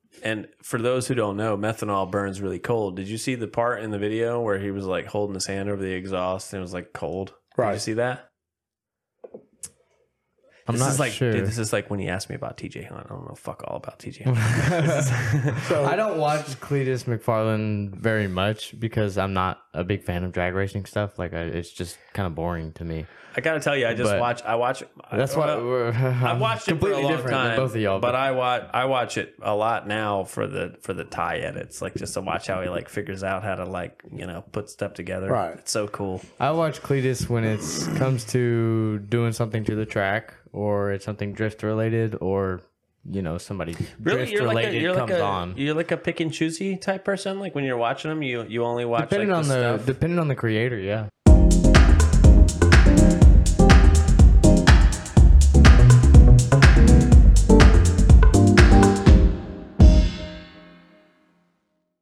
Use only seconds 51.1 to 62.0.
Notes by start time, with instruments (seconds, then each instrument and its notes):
51.26 fm bass F1, fm electric piano F3 G#3 C4 D#4, kick, closed hi-hat, cabasa
51.51 open hi-hat, cabasa
51.64 fm bass F1, fm electric piano F3 G#3 C4 D#4, closed hi-hat, cabasa
51.75 kick, clap, closed hi-hat, cabasa
51.89 fm bass D#2, cabasa
52.00 cross-stick, open hi-hat, cabasa
52.13 fm bass F1, closed hi-hat, cabasa
52.24 fm electric piano F3 G#3 C4 D#4, kick, closed hi-hat, cabasa
52.37 fm bass D#2
52.49 open hi-hat, cabasa
52.62 fm bass F2, cross-stick, closed hi-hat, cabasa
52.73 kick, clap, closed hi-hat, cabasa
52.86 fm bass F1, fm electric piano F3 G#3 C4 D4, closed hi-hat
52.97 fm bass D#1, fm electric piano F3 G#3 C4 D#4, open hi-hat, cabasa
53.10 closed hi-hat, cabasa
53.22 kick, closed hi-hat, cabasa
53.35 fm bass F1
53.46 open hi-hat, cabasa
53.59 fm bass F1, fm electric piano F3 G#3 C4 G4, closed hi-hat, cabasa
53.70 kick, clap, closed hi-hat, cabasa
53.84 fm bass D#2, cabasa
53.95 open hi-hat, cabasa
54.08 fm bass F1, closed hi-hat, cabasa
54.19 fm bass F1, kick, closed hi-hat, cabasa
54.43 fm bass D#1, fm electric piano F3 G#3 C4 D#4, open hi-hat, cabasa
54.57 closed hi-hat, cabasa
54.68 kick, clap, closed hi-hat, cabasa
54.81 closed hi-hat
54.92 open hi-hat, cabasa
55.06 closed hi-hat, cabasa
55.17 fm bass C#2, kick, closed hi-hat, cabasa
55.41 open hi-hat, cabasa
55.54 fm bass C#2, fm electric piano C#3 E3 G#3 B3, closed hi-hat, cabasa
55.65 kick, clap, closed hi-hat, cabasa
55.79 fm bass B2, cabasa
55.90 cross-stick, open hi-hat, cabasa
56.03 fm bass C#2, closed hi-hat, cabasa
56.14 fm electric piano C#3 E3 G#3 B3, kick, closed hi-hat, cabasa
56.28 fm bass B2
56.39 open hi-hat, cabasa
56.52 fm bass C#3, cross-stick, closed hi-hat, cabasa
56.63 kick, clap, closed hi-hat, cabasa
56.76 fm bass C#2, fm electric piano C#3 E3 G#3 A#3, closed hi-hat
56.87 fm bass B1, fm electric piano C#3 E3 G#3 B3, open hi-hat, cabasa
57.01 closed hi-hat, cabasa
57.12 kick, closed hi-hat, cabasa
57.25 fm bass G1
57.36 open hi-hat, cabasa
57.49 fm bass G1, fm electric piano G3 A#3 D4 A4, closed hi-hat, cabasa
57.61 kick, clap, closed hi-hat, cabasa
57.74 fm bass F2, closed hi-hat, cabasa
57.85 open hi-hat, cabasa
57.98 fm bass G1, closed hi-hat, cabasa
58.10 kick, closed hi-hat, cabasa
58.23 cross-stick
58.34 fm bass G2, fm electric piano G3 A#3 D4 F4, open hi-hat, cabasa
58.47 closed hi-hat, cabasa
58.58 fm electric piano G3 A#3 D4 F4, kick, clap, closed hi-hat, cabasa
58.71 fm bass G2, fm electric piano G3 A#3 D4 G4, closed hi-hat, cabasa
58.83 cross-stick, open hi-hat, cabasa
58.96 closed hi-hat, cabasa
59.06 fm bass F1, fm electric piano F3 G#3 C4 D#4, kick, snare
59.79 fm bass F1, fm electric piano F3 G#3 C4 D#4, kick, crash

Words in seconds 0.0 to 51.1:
And for those who don't know, methanol burns really cold. Did you see the part in the video where he was like holding his hand over the exhaust and it was like cold? Did Right. you see that? I'm this not is like sure. dude, this is like when he asked me about TJ Hunt. I don't know fuck all about TJ Hunt. I don't watch Cletus McFarland very much because I'm not a big fan of drag racing stuff. Like, I, it's just kind of boring to me. I gotta tell you, I just But- watch I watch That's why well, we're, I've watched it for a completely long different time, than both of y'all. But I watch I watch it a lot now for the for the tie edits, like just to watch how he like figures out how to like you know put stuff together. Right. it's so cool. I watch Cletus when it comes to doing something to the track, or it's something drift related, or you know somebody Really, drift you're like a, related you're comes like a on. you're like a pick and choosy type person. Like when you're watching them, you you only watch Depending like on the, the depending on the creator, yeah.